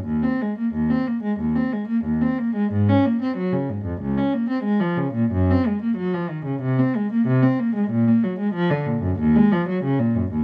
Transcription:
\new Staff \with { instrumentName = "Cello" } { \clef bass \time 4/4 \key ees \dorian \tempo 4 = 93 ees,16 c'16 aes16 bes16 ees,16 c'16 bes16 aes16 ees,16 c'16 aes16 bes16 ees,16 c'16 bes16 aes16 | aes,16 des'16 bes16 c'16 ges16 des16 aes,16 f,16 des,16 des'16 bes16 c'16 aes16 f16 des16 bes,16 | ges,16 c'16 aes16 bes16 ges16 f16 ees16 des16 c16 c'16 aes16 bes16 c16 c'16 bes16 aes16 | bes,16 bes16 ges16 aes16 f16 d16 bes,16 ges,16 ees,16 aes16 f16 ges16 des16 bes,16 ges,16 ees,16 | }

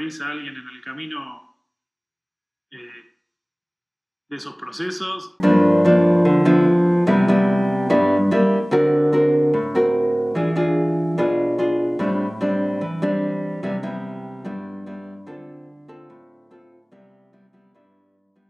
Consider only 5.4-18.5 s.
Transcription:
\new Staff \with { instrumentName = "Nylon-string guitar" } { \time 4/4 \key c \major \tempo 4 = 146 << { <f bes d'>4 <f bes d'>4. <f b e'>4. | <g b e'>8 <g b e'>4. <g b e'>8 r8 <g bes e'>8 r8 | <c' fis' bes'>4 <c' fis' bes'>4 r8 <c' fis' bes'>4. | <d' f' gis'>8 <d' f' gis'>4. <d' f' gis'>4 <d' f' gis'>4 |
<g c' d'>8 r8 <g c' d'>4 r8 <g c' d'>4. | <g b e'>8 <g b e'>4. <g b e'>4 <g b e'>8 r8 | <c' f' a'>4 r8 <c' f' a'>4. <c' f' a'>8 r8 | <g b e'>4 <g b e'>8 <g b e'>8 <g b e'>4 r8 <g b e'>8 | } \\ { g,2 d4 r4 | c2 g,4 r4 | d2 a,2 | e2 b,2 |
a,2 e2 | c2 g,2 | d2 a,2 | c2 g,2 | } >> }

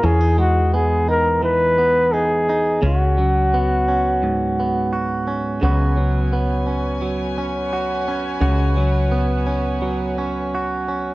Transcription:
<<
  \new Staff \with { instrumentName = "String section" } { \time 4/4 \key cis \mixolydian \tempo 4 = 86 r1 | r1 | <fis' b' cis'' gis''>1~ | <fis' b' cis'' gis''>1 | }
  \new Staff \with { instrumentName = "Flugelhorn" } { \time 4/4 \key cis \mixolydian gis'8 fis'8 gis'8 ais'8 b'4 gis'4 | fis'2. r4 | r1 | r1 | }
  \new Staff \with { instrumentName = "Clean electric guitar" } { \time 4/4 \key cis \mixolydian << { cis'16 dis'8. b8 dis'4 b8 dis'8 dis'8 | cis'4 b8 cis'4 b8 fis'8 cis'8 | <fis b cis' fis'>4 b8 cis'4 cis'8 fis'8 cis'8 | fis'4 b8 cis'4 cis'8 fis'8 cis'8 | } \\ { e8 gis4. e2 | cis8 fis4. gis,2 | cis8 fis4. fis2 | cis8 fis4. fis2 | } >> }
  \new Staff \with { instrumentName = "Fretless electric bass" } { \clef bass \time 4/4 \key cis \mixolydian e,1 | cis,1 | cis,1 | cis,1 | }
>>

